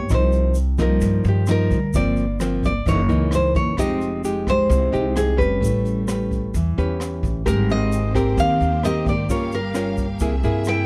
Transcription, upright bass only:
Already playing: G2
0.10 C2
1.02 G2
1.25 G2
1.71 D2
1.94 G1
2.86 F#1
3.09 C#2
3.55 F#1
3.78 F1
4.70 C2
4.93 C2
5.39 F1
5.62 A1
6.54 E2
6.78 E2
7.23 A1
7.46 G#1
8.38 D#2
8.61 D#2
9.07 G#1
9.29 G1
10.21 C2
10.43 G2

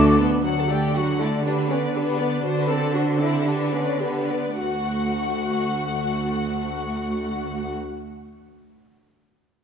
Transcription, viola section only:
Already playing: A3
0.19 B3
0.45 F#3 F#4
0.70 A3 A4
0.96 F#3 F#4
1.21 A3 A4
1.46 D4 G4
1.71 B3 B4
1.95 D4 G4
2.19 B3 B4
2.44 D4 F#4
2.68 C4 A4
2.93 D4 F#4
3.19 C4 A4
3.46 D4 G4
3.73 B3 B4
4.02 D4 G4
4.31 B3 B4
4.60 A3 F#4

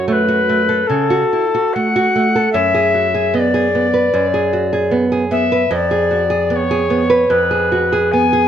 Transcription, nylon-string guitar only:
Already playing: F#2 F#4
0.08 A3
0.28 F#4
0.49 A3
0.69 A4
0.90 C#3
1.10 F#4
1.33 E4
1.55 F#4
1.76 A3
1.96 F#4
2.16 A3
2.35 A4
2.54 F#2
2.74 G#4
2.94 F#4
3.14 G#4
3.34 B3
3.54 G#4
3.75 B3
3.94 B4
4.14 F#2
4.34 G#4
4.53 F#4
4.73 G#4
4.91 B3
5.12 G#4
5.31 B3
5.52 B4
5.71 F2
5.91 G#4
6.11 F#4
6.30 G#4
6.50 B3
6.71 G#4
6.90 B3
7.10 B4
7.30 F2
7.51 G#4
7.72 F#4
7.92 G#4
8.13 B3
8.33 G#4

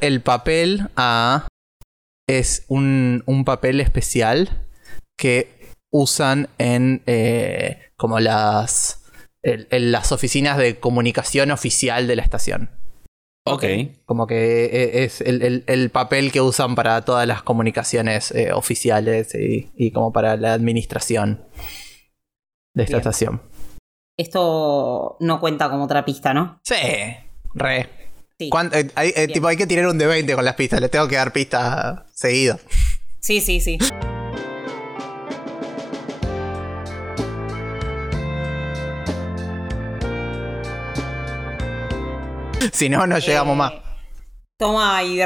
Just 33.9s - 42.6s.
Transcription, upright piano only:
Already playing: G2 A#3 F4 G4 D5 A5
34.31 C3 A#3 D4 E4 G4 B4
34.41 C5
36.22 A3 D4 F4 G4 C5
37.17 A2 A3 C#4 E4 G4 C#5
38.12 D3 F3 A3 D4 C5 E5
39.06 F3 A3 C4 C5 D#5
40.00 A#2 F3 A#3 D4 G4 C5
41.88 C3 A#3 D4 E4 G4 C5

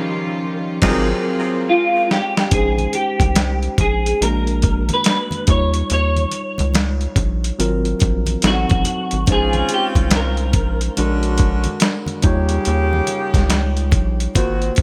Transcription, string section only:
Already playing: D#3 G3 C#4 F4
0.81 F#3 A#3 C4 F4
1.66 G#3 C#4

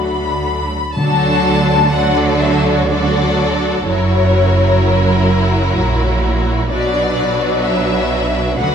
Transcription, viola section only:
Already playing: F#3 D4
0.95 F#3 D4
1.94 F#3 D4
2.91 F#3 D4
3.87 F#3 E4
6.71 F#3 D4
8.59 F#3 D4

